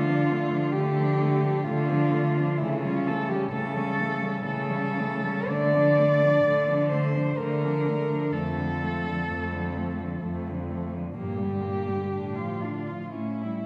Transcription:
cello
Already playing: D3 A3 F4
0.03 F3
0.09 D4
0.26 D3
0.31 A3
0.50 F3 D4
0.72 D3 A3 G4
0.76 D3
0.97 F3 D4
1.21 D3 A3
1.43 F3 D4
1.64 D3 F4
1.68 D3 A3
1.90 F3 D4
2.13 D3 A3
2.37 F3 D4
2.58 C#3 E3 E4
2.62 A3
2.82 G3 F4
2.87 C#4
3.07 E3 A3 A4
3.29 G3 C#4 G4
3.52 C#3 E3 A3 A4
3.75 G3 C#4
3.98 E3 A3
4.20 G3 C#4
4.44 C#3 E3 A3 A4
4.69 G3 C#4
4.97 E3 A3
5.23 G3 C#4
5.47 D3 A3 D5
5.74 F3 D4
5.97 D3 A3
6.22 F3 D4
6.44 D3 A3
6.68 F3 D4
6.89 D3 A3 C5
7.14 F3 D4
7.37 D3 A3 A#4
7.63 F3 D4
7.87 D3 A3
8.10 F3 D4
8.33 F2 F3 A3 A4
8.57 D3 F3
8.81 F3 A3
9.05 D3 F3
9.29 F2 F3 A3
9.53 D3 F3
9.77 F3 A3
10.00 D3 F3
10.23 F2 F3 A3
10.47 D3 F3
10.70 F3 A3
10.93 D3 F3
11.16 G2 A#2 A#3 G4
11.38 G3
11.43 D3
11.61 A#3
11.66 A#2
11.87 D3 G3
12.12 A2 D3 D4
12.36 F3 F4
12.61 D4 F4
12.66 D3
12.87 F3 F4
13.13 A2 A3 C#4 E4
13.42 G3 E4

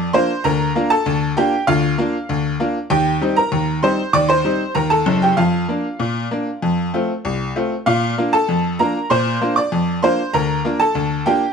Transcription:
honky-tonk piano
Already playing: D5 D6
0.13 A#3 D4 F4 C5 C6
0.44 D2 A#4 A#5
0.75 A#3 D4 F4
0.90 A4 A5
1.06 D2
1.37 A#3 D4 F4 G4 G5
1.67 D2 F4 F5
1.98 A#3 D4 F4
2.29 D2
2.60 A#3 D4 F4
2.90 D#2 G4 G5
3.21 G3 C4 D#4
3.37 A#4 A#5
3.52 D#2
3.82 G3 C4 D#4 C5 C6
4.13 D#2 D5 D6
4.28 C5 C6
4.45 G3 C4 D#4
4.75 D#2 A#4 A#5
4.90 A4 A5
5.06 F#1 F#2
5.22 G4 G5
5.37 F2 F4 F5
5.69 A#3 D4
6.00 A#2
6.31 A#3 D4
6.62 F2
6.94 A3 C4 F4
7.25 C2
7.56 A3 C4 F4
7.86 A#2 F4 F5
8.18 A#3 D4 F4
8.33 A4 A5
8.49 F2
8.79 A#3 D4 F4 A#4 A#5
9.10 A#2 C5 C6
9.41 A#3 D4 F4
9.56 D5 D6
9.72 F2
10.02 A#3 D4 F4 C5 C6
10.33 D2 A#4 A#5
10.65 A#3 D4 F4
10.80 A4 A5
10.95 D2
11.26 A#3 D4 F4 G4 G5

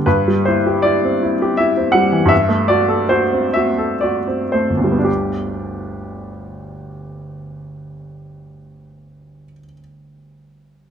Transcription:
grand piano
0.06 G2 B4
0.28 G3
0.45 E4 C5
0.66 G4
0.82 E4 D5
1.05 C4
1.23 E4
1.42 G4
1.57 E4 E5
1.77 C4
1.92 G3 F#5
2.12 E3
2.26 G2 E5
2.49 A3
2.68 F#4 D5
2.89 A4
3.09 F#4 C5
3.33 C4
3.53 F#4 E5
3.78 A4
4.01 F#4 D5
4.27 C4
4.52 A3 C5
4.70 G1
4.77 D2 D3
4.84 G3
4.92 B3
4.99 D4
5.04 G4

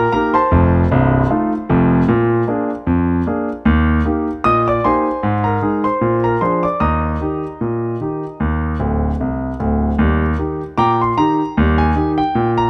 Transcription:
grand piano
Already playing: A#4 A#5
0.12 A#3 D#4 G4 A#4 A#5
0.34 C5 A5 C6
0.51 F1 F2
0.92 C1 C2
1.30 A3 D#4 F4
1.70 F1 F2
2.08 A#2
2.48 A#3 D4 G#4
2.87 F2
3.27 A#3 D4 G#4
3.65 D#2
4.05 A#3 D#4 G4
4.44 A#2 D#5 D#6
4.68 D5 D6
4.84 A#3 D#4 G4 C5 G#5 C6
5.23 G#2
5.44 A#4 A#5
5.62 G#3 D#4 G#4
5.84 C5 C6
6.01 A#2
6.24 A#4 A#5
6.41 F3 D4 G#4 C5 C6
6.63 D5 D6
6.80 D#2 D#5 A#5 D#6
7.21 D#3 D#4 G4
7.61 A#2
8.01 D#3 D#4 G4
8.40 D#2
8.79 D1 D2
9.20 C2
9.60 D1 D2
9.99 D#2 G3
10.38 D#3 D#4 G4
10.78 A#2 G5 A#5 D6
11.02 C6
11.18 D#3 D#4 G4 A#5
11.57 D#2 G3
11.78 G#5
11.96 D#3 D#4 G4
12.18 G5
12.35 A#2
12.58 A#5

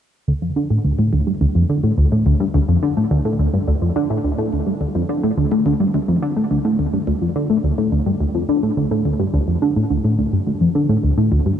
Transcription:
synth arpeggio sound
0.28 D2
0.42 F2
0.56 D3
0.70 A2
0.84 D2
0.99 A2
1.13 D2
1.27 G2
1.41 D2
1.55 F2
1.70 D3
1.84 A2
1.98 D2
2.12 A2
2.26 D2
2.40 G2
2.54 D2
2.68 F2
2.83 D3
2.97 A2
3.11 D2
3.25 A2
3.39 D2
3.54 G2
3.68 D2
3.82 F2
3.96 D3
4.10 A2
4.24 D2
4.38 A2
4.53 D2
4.67 G2
4.81 D2
4.95 F2
5.09 D3
5.23 A2
5.37 D2
5.52 A2
5.66 D2
5.80 G2
5.94 D2
6.08 F2
6.22 D3
6.36 A2
6.51 D2
6.65 A2
6.79 D2
6.93 G2
7.07 D2
7.22 F2
7.36 D3
7.50 A2
7.64 D2
7.78 A2
7.92 D2
8.06 G2
8.20 D2
8.35 F2
8.49 D3
8.63 A2
8.77 D2
8.91 A2
9.05 D2
9.20 G2
9.34 D2
9.48 F2
9.62 D3
9.76 A2
9.90 D2
10.04 A2
10.19 D2
10.33 G2
10.47 D2
10.61 F2
10.75 D3
10.89 A2
11.03 D2
11.18 A2
11.32 D2
11.46 G2

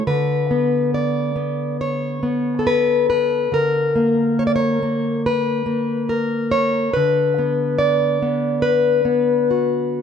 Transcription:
steel-string acoustic guitar
0.07 D3 B4
0.51 B3
0.94 D5
1.36 B3
1.81 C#5
2.23 B3
2.59 A4
2.67 B4
3.10 B4
3.52 D3 A#4
3.96 A#3
4.39 C#5
4.47 D5
4.56 C#5
4.83 A#3
5.26 B4
5.66 A#3
6.09 A#4
6.51 C#5
6.93 D3 B4
7.38 B3
7.79 D5
8.22 B3
8.62 B4
9.05 B3
9.51 F#4

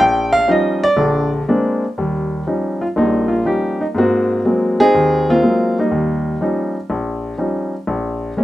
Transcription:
grand piano
0.00 A#1 G5
0.33 F5
0.48 F3 G3 C#4 D#4 D#5
0.84 D5
0.96 A#1 D3
1.48 G#3 A#3 C4 D4
1.98 D#2 G3
2.47 F3 G3 C#4 D#4
2.81 F4
2.96 A#1 A#2 G3 A#3 D#4
3.28 F4
3.45 F3 G3 C#4 D#4 G4
3.81 D#4
3.95 G#2 A#3 C4 F#4
4.45 F#3 G#3 A#3 C4
4.80 C4 D#4 G#4
4.94 D#2
5.30 A#3 C4 F4
5.43 F#3 G#3 A#3 C4
5.79 G3 A#3 D#4
5.91 D#2
6.41 F3 G3 C#4 D#4
6.90 A#1
7.38 F3 G3 C#4 D#4
7.87 A#1
8.37 G#3 A#3 C#4

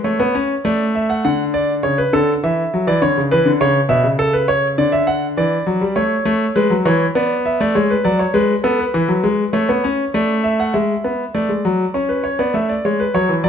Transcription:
grand piano
0.04 A3 C#5
0.20 B3
0.35 C#4
0.65 A3 D5
0.95 E5
1.10 F#5
1.25 D3 F#5
1.54 D5
1.83 C#3 C#5
1.98 B4
2.13 D3 A4
2.44 E3 E5
2.74 F#3
2.87 E3 D5
3.02 D3 C#5
3.17 C#3
3.31 E3 B4
3.46 D3
3.61 C#3 C#5
3.89 B2 E5
4.04 C#3
4.19 A4
4.33 B4
4.48 C#5
4.78 D3 D5
4.92 E5
5.07 F#5
5.37 E3 D5
5.67 F#3
5.81 G3
5.96 A3 C#5
6.25 A3
6.56 G#3 B4
6.70 F#3
6.85 E3 C#5
7.15 B3 D5
7.46 E5
7.60 A3 D5
7.75 G#3 C#5
7.90 B4
8.04 F#3 D5
8.19 C#5
8.34 G#3 B4
8.64 B3 A4
8.79 B4
8.94 E3
9.08 F#3
9.24 G#3
9.53 A3 C#5
9.69 B3
9.84 C#4
10.14 A3 D5
10.44 E5
10.60 F#5
10.74 G#3 E5
11.04 B3
11.35 A3 D5
11.49 G#3
11.65 F#3
11.94 C#4 C#5
12.09 B4
12.24 C#5
12.39 B3 D5
12.54 A3 E5
12.69 D5
12.85 G#3 C#5
13.00 B4
13.14 F#3 C#5
13.29 E3
13.44 F#3 D5

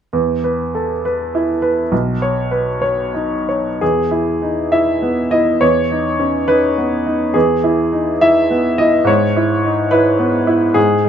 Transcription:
upright piano
0.13 E2
0.44 B4
0.75 A4
1.05 B4
1.35 E4
1.62 B4
1.92 B1
2.22 C#5
2.51 B4
2.82 C#5
3.14 D#4
3.49 C#5
3.81 E2 G#4
4.11 E4
4.42 D#4
4.72 E4 E5
5.02 B3
5.31 E4 D#5
5.61 E2 C#5
5.91 D#4
6.19 C#4
6.48 D#4 B4
6.78 B3
7.07 D#4
7.34 E2 G#4
7.64 E4
7.93 D#4
8.21 E4 E5
8.51 B3
8.78 E4 D#5
9.05 G#2 C#5
9.37 E4
9.65 D#4
9.91 E4 B4
10.19 B3
10.47 E4
10.74 G#2 G#4
11.05 G#3

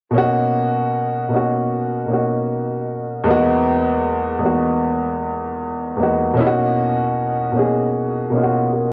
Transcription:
upright piano
0.11 B2 A#3 C#4
0.16 D#4 F#4
1.29 B2 A#3 C#4
1.34 D#4 F#4
2.06 B2 A#3 C#4
2.11 D#4 F#4
3.23 E2 G#3 A#3
3.27 B3 D#4 F#4
4.39 E2 G#3 A#3
4.43 B3 D#4 F#4
5.97 E2 G#3 A#3 B3
6.02 D#4 F#4
6.34 B2 A#3 C#4
6.39 D#4 E4
6.47 F#4
7.52 B2 A#3 C#4
7.57 D#4 G#4
8.30 B2 A#3 C#4
8.35 D#4 F4
8.43 F#4
8.73 F#4 A#4

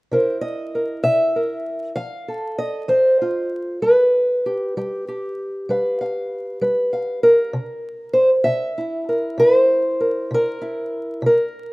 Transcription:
steel-string acoustic guitar
0.11 C3 E4 A#4 C5
0.41 D#5
0.75 A#4
1.04 C3 E5
1.36 A#4
1.96 F3 F5
2.28 A4
2.58 D#5
2.88 F3 C5
3.22 F4
3.82 G3 B4
4.46 G4
4.77 G3 G4
5.08 G4
5.69 G3 B4 F5
6.01 F5
6.61 G3 B4
6.93 F5
7.23 A#4
7.53 C3
8.13 C5
8.44 C3 E5
8.78 E4
9.09 A#4
9.38 C3 B4
9.57 C5
10.00 A#4
10.31 C3 A#4
10.61 E4
11.22 C3
11.26 A#4

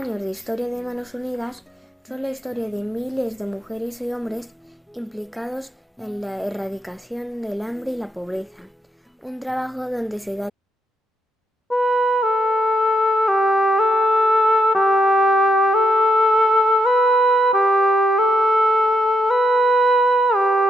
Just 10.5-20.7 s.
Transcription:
cor anglais
11.71 B4
12.23 A4
13.28 G4
13.79 A4
14.75 G4
15.74 A4
16.86 B4
17.54 G4
18.19 A4
19.30 B4
20.35 G4

